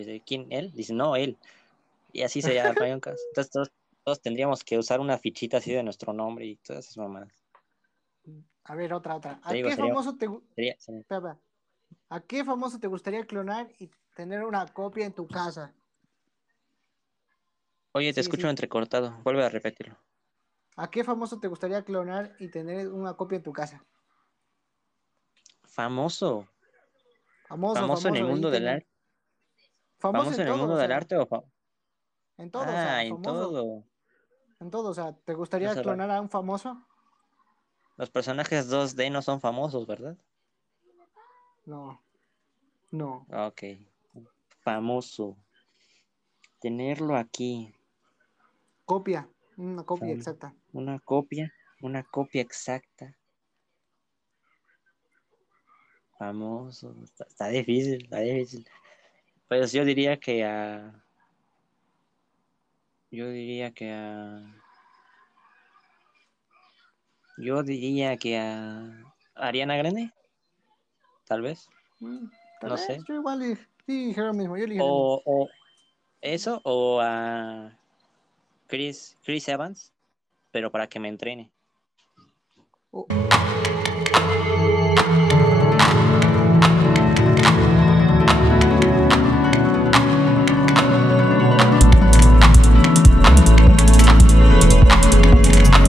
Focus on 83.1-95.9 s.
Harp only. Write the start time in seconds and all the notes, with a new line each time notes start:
85.30 D3
85.39 A2
85.51 F#3
85.60 D3
85.72 A3
85.92 A2
86.01 D3
86.13 A2
86.22 E3
86.34 A2
86.54 D3
86.64 A2
86.75 F#3
86.84 D3
86.96 A3
87.16 A2
87.26 D3
87.37 A2
87.46 E3
87.58 A2
87.79 D3
87.88 A2
87.99 F#3
88.08 D3
88.20 A3
88.41 A2
88.50 B3
88.61 F#3
88.70 C#4
88.82 F#3
89.03 B3
89.12 F#3
89.23 D4
89.32 B3
89.44 F#4
89.65 F#3
89.74 B3
89.85 F#3
89.95 C#4
90.06 F#3
90.27 B3
90.36 F#3
90.48 D4
90.57 B3
90.68 F#4
90.89 F#3
90.98 B3
91.10 F#3
91.19 B3
91.30 D4
91.39 F#4
91.51 B4
91.60 B4
91.72 D4
91.81 A3
91.92 E3
92.01 B3
92.13 E3
92.34 A3
92.43 E3
92.54 C#4
92.64 A3
92.75 E4
92.96 E3
93.05 A3
93.17 E3
93.26 B3
93.37 E3
93.58 A3
93.67 E3
93.79 C#4
93.88 A3
93.99 E4
94.20 E3
94.29 A3
94.41 E3
94.50 B3
94.61 E3
94.82 A3
94.91 E3
95.03 C#4
95.12 F#3
95.23 C#4
95.44 C#3
95.53 F#3
95.65 C#3
95.74 G#3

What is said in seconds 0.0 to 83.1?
dice, ¿quién? ¿Él? Dice, no, él. Y así sería Ryan Cas. Entonces todos, todos tendríamos que usar una fichita así de nuestro nombre y todas esas mamadas. A ver, otra, otra. ¿A digo, qué sería- famoso te Sería. ¿A qué famoso te gustaría clonar y tener una copia en tu casa? Oye, te Sí, escucho sí. entrecortado. Vuelve a repetirlo. ¿A qué famoso te gustaría clonar y tener una copia en tu casa? Famoso. Famoso, Famoso en el mundo del arte. Famoso en el mundo del arte o en todo, o sea, Ah, en todo. En todo, o sea, ¿te gustaría Eso, clonar a un famoso? Los personajes 2D no son famosos, ¿verdad? No, no. Ok. Famoso. Tenerlo aquí. Copia, una copia Fam- exacta. Una copia. Una copia exacta. Famoso. Está, está difícil, está difícil. Pues yo diría que a. Yo diría que a. Yo diría que a. Ariana Grande. Tal vez. Mm, tal No vez, sé. Yo igual y- sí, dije lo mismo, yo dije lo mismo. O, o eso o a Chris, Chris Evans, pero para que me entrene. O,